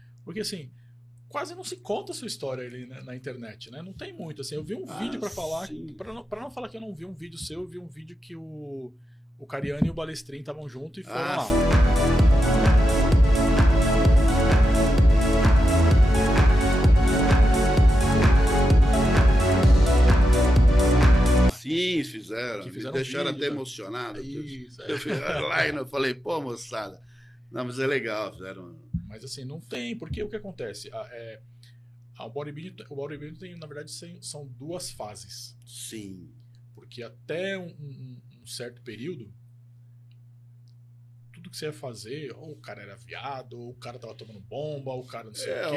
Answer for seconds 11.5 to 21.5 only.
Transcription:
Already playing: E3 E4 G#4 B4
11.50 E1 G#3 B3 E4 B4 D5
11.61 closed hi-hat
11.72 kick, clap, closed hi-hat
11.84 E1 G#3 B3 E4 B4 F#5, closed hi-hat
11.96 E1 G#3 B3 E4 B4 D5, open hi-hat
12.08 closed hi-hat
12.19 E1 A3 C#4 E4 C#5 E5, kick, closed hi-hat
12.31 closed hi-hat
12.42 E1 A3 C#4 E4 C#5 F#5, open hi-hat
12.54 closed hi-hat
12.65 kick, clap, closed hi-hat
12.77 E1 A3 C#4 E4 C#5 E5, closed hi-hat
12.89 open hi-hat
13.12 kick, closed hi-hat
13.24 E1 A3 C#4 E4 C#5 E5, closed hi-hat
13.35 open hi-hat
13.47 E1 A3 C#4 E4 C#5 E5, closed hi-hat
13.58 kick, clap, closed hi-hat
13.70 E1 A3 C#4 E4 C#5 E5, closed hi-hat
13.82 open hi-hat
13.93 closed hi-hat
14.05 E1 A3 C#4 E4 C#5 E5, kick, closed hi-hat
14.17 open hi-hat
14.28 E1 A3 C#4 E4 C#5 F#5, open hi-hat
14.40 closed hi-hat
14.51 kick, clap, closed hi-hat
14.63 E1 A3 C#4 E4 C#5 E5, closed hi-hat
14.75 open hi-hat
14.86 closed hi-hat
14.98 kick, closed hi-hat
15.10 E1 A3 C#4 E4 C#5 E5, closed hi-hat
15.21 open hi-hat
15.33 E1 A3 C#4 E4 C#5 E5, closed hi-hat
15.44 kick, clap, closed hi-hat
15.56 E2 A3 C#4 E4 C#5 E5, closed hi-hat
15.68 open hi-hat
15.80 closed hi-hat
15.91 F#1 A3 C#4 F#4 C#5 F#5, kick, closed hi-hat
16.03 closed hi-hat
16.14 F#1 A3 C#4 F#4 C#5 G#5, open hi-hat
16.26 closed hi-hat
16.37 kick, clap, closed hi-hat
16.49 F#1 A3 C#4 F#4 C#5 F#5, closed hi-hat
16.61 open hi-hat
16.73 closed hi-hat
16.84 kick, closed hi-hat
16.96 F#1 A3 C#4 F#4 C#5 F#5, closed hi-hat
17.08 open hi-hat
17.19 F#1 A3 C#4 F#4 C#5 F#5, closed hi-hat
17.31 kick, clap, closed hi-hat
17.42 F#1 A3 C#4 F#4 C#5 F#5, closed hi-hat
17.54 open hi-hat
17.66 closed hi-hat
17.77 F#1 A3 C#4 F#4 G#4 C#5 F#5, kick, closed hi-hat
17.89 open hi-hat
18.00 F#1 A3 C#4 F#4 C#5 G#5, open hi-hat
18.12 closed hi-hat
18.24 kick, clap, closed hi-hat
18.35 F#1 A3 C#4 F#4 C#5 F#5, closed hi-hat
18.47 open hi-hat
18.59 closed hi-hat
18.70 kick, closed hi-hat
18.82 F#1 A3 C#4 F#4 C#5 F#5, closed hi-hat
18.93 F#1 A3 C#4 F#4 C#5 E5, open hi-hat
19.05 closed hi-hat
19.16 kick, clap, closed hi-hat
19.28 F#1 A3 C#4 F#4 C#5 G#5, closed hi-hat
19.40 F#2 A3 C#4 F#4 C#5 E5, open hi-hat
19.52 closed hi-hat
19.63 B1 F#3 B3 D4 F#4 B4 D5, kick, closed hi-hat, crash
19.75 closed hi-hat
19.86 B1 F#3 B3 D4 B4 E5, open hi-hat, ride
19.98 closed hi-hat
20.10 kick, clap, closed hi-hat
20.21 B1 F#3 B3 D4 B4 D5, closed hi-hat
20.33 open hi-hat, ride
20.45 closed hi-hat
20.56 kick, closed hi-hat
20.68 B1 F#3 B3 D4 B4 D5, closed hi-hat
20.79 open hi-hat, ride
20.91 B1 F#3 B3 D4 B4 D5, closed hi-hat
21.02 kick, clap, closed hi-hat
21.14 B1 F#3 B3 D4 B4 D5, closed hi-hat
21.26 open hi-hat, ride
21.38 closed hi-hat

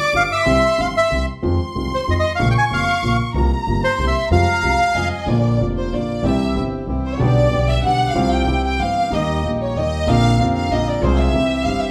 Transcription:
Already playing: D6
0.00 D5
0.13 G1 G2 D3 G3 B3 F4 F5
0.32 E5
0.46 C2 C3 E3 G3 C4 G4 C6
0.78 G1 G2 E3 G3 C4 G4 F5
0.97 E5
1.11 C2 C3 E3 G3 C4 G4
1.42 F2 D#3 F3 G#3 C4 F4 C6
1.75 C2 C3 D#3 G#3 C4 F4
1.94 C5
2.07 F2 D#3 F3 G#3 C4 F4 D#5
2.20 D#5
2.35 A#1 A#2 C#3 F3 F5
2.40 A#1 A#3 F4 C#6
2.51 G5
2.58 G#5
2.71 F1 F2 C#3 F3 A#3 F4 F5
3.03 A#1 A#2 C#3 F3 A#3 F4
3.34 C2 C3 G3 A#3 F4 A#5
3.67 G1 G2 C3 G3 A#3 F4
3.84 C5
3.98 C2 C3 G3 A#3 E4 C6
4.07 E5
4.30 F2 C3 F3 G3 G#3 F4 F5 A#5
4.63 C2 C3 G3 G#3 F4
4.79 F5
4.95 F2 C3 F3 G3 G#3 F4 D#5 G#5
5.26 A#1 A#2 D3 F3 A#3 D4 F4 D5
5.30 F4
5.58 F1 F2 D3 F3 A#3 D4 F4
5.77 C5
5.90 A#1 A#2 D3 F3 A#3 D4 F4 D5
5.95 F4
6.22 C2 C3 E3 G3 C4 E4 G4
6.26 E5
6.54 G1 G2 E3 G3 C4 E4 G4
6.86 C2 C3 E3 G3 C4 E4 G4
6.90 G4
7.05 C5
7.12 C#5
7.18 B1 B2 D3 G3 B3 D4 G4 D5
7.22 G4
7.49 B1 B2 D3 G3 B3 D4 G4
7.68 E5
7.81 B1 B2 D3 G3 B3 D4 G4 F#5
7.86 G4
8.08 F5
8.13 C2 C3 F3 G3 C4 F4 G4
8.18 G4
8.32 G5
8.45 C2 C3 E3 G3 C4 E4 G4
8.49 G4
8.65 G5
8.78 G1 G2 E3 G3 C4 G4 F5
8.82 G4
9.10 D#2 D#3 G3 A#3 D#4 G4 D#5
9.43 A#1 A#2 D#3 G3 A#3 D#4 G4
9.47 G4
9.62 C#5
9.75 D#2 D#3 G3 A#3 D#4 G4 D#5
10.06 A#1 A#2 D3 A#3 C4 D4 F4 A#4 F5
10.38 F1 F2 D3 A#3 C4 D4 A#4
10.43 F4
10.55 F5
10.69 A#1 A#2 D3 A#3 C4 D4 F4 A#4 D#5
10.88 D5
11.01 C2 C3 F3 G#3 C4 F4 G#4 C5
11.20 E5
11.32 C2 C3 E3 G3 C4 E4 G4
11.36 G4
11.64 G1 G2 E3 G3 C4 E4 G4 F5
11.81 E5

